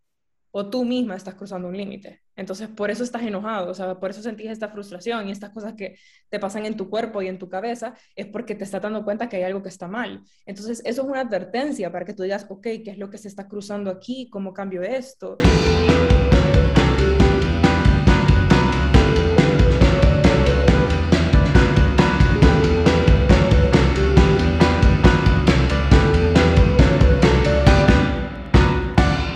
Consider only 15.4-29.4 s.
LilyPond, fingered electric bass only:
\new Staff \with { instrumentName = "Fingered electric bass" } { \clef bass \time 4/4 \key e \dorian \tempo 4 = 138 d,8 e,4 cis,8 d,8 cis,8 c,8 cis,8 | d,8 e,4 d,8 d,8 fis,,8 c,8 cis,8 | d,8 e,8 d8 b,,8 d,8 d,8 c,8 cis,8 | d,8 e,4 d,8 d,8 cis,8 d,16 r16 b,,16 d,16 |
d,8 e,4 cis,8 d,8 cis,8 c,8 cis,8 | d,8 e,4 d,8 d,8 cis,8 c,8 cis,8 | d,8 e,4 cis,8 d,8 cis,8 c,8 cis,8 | d,8 d,8 r4 d,8 r8 d,8 r8 | }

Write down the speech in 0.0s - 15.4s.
o tú misma estás cruzando un límite. Entonces, por eso estás enojado, o sea, por eso sentís esta frustración y estas cosas que te pasan en tu cuerpo y en tu cabeza, es porque te estás dando cuenta que hay algo que está mal. Entonces, eso es una advertencia para que tú digas, ok, ¿qué es lo que se está cruzando aquí? ¿Cómo cambio esto?